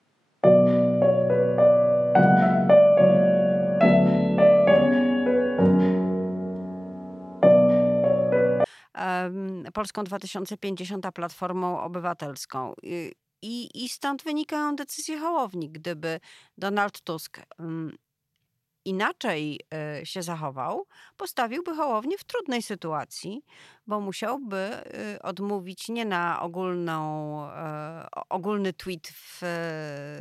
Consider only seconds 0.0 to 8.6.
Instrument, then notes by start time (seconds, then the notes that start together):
grand piano
0.44 B1 F#3 B3 F#4 D5
1.02 C#5
1.30 B4
1.58 D5
2.15 C#2 F#3 A#3 E4 F#5
2.42 E5
2.69 D5
2.97 C#2 F#3 A#3 E4 C#5
3.81 D2 F#3 B3 D4 E5
4.38 D5
4.67 E2 G3 C#4 C#5
5.26 B4
5.58 F#2 F#3 C#4 A#4
7.43 B1 F#3 B3 D4 D5
8.04 C#5
8.32 B4
8.60 D5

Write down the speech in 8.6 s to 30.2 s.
um, Polską 2050 a Platformą Obywatelską. I, I stąd wynikają decyzje Hołowni. Gdyby Donald Tusk inaczej e, się zachował, postawiłby Hołownię w trudnej sytuacji, bo musiałby e, odmówić nie na ogólną, e, ogólny tweet w,